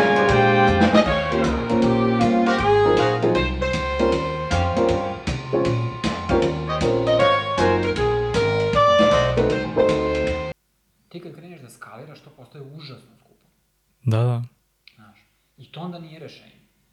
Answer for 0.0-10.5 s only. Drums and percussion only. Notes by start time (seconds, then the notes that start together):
0.16 ride
0.28 kick, ride
0.67 hi-hat pedal
0.80 snare
0.93 snare
1.06 kick, crash
1.32 ride
1.44 kick, hi-hat pedal, ride
1.69 ride
1.82 kick, ride
2.21 kick, hi-hat pedal, ride
2.46 ride
2.58 kick, ride
2.97 kick, hi-hat pedal, ride
3.22 ride
3.35 kick, ride
3.73 kick, hi-hat pedal, ride
3.99 ride
4.12 kick, ride
4.51 kick, hi-hat pedal, ride
4.76 ride
4.88 kick, ride
5.27 kick, hi-hat pedal, ride
5.65 kick, ride
6.03 kick, snare, hi-hat pedal, ride
6.29 kick, ride
6.42 kick, ride
6.80 kick, hi-hat pedal, ride
7.06 ride
7.19 kick, ride
7.57 kick, hi-hat pedal, ride
7.83 ride
7.96 kick, ride
8.34 kick, hi-hat pedal, ride
8.60 ride
8.73 kick, ride
8.98 snare, ride
9.11 kick, hi-hat pedal, ride
9.37 ride
9.50 kick, ride
9.89 kick, hi-hat pedal, ride
10.15 ride
10.27 kick, ride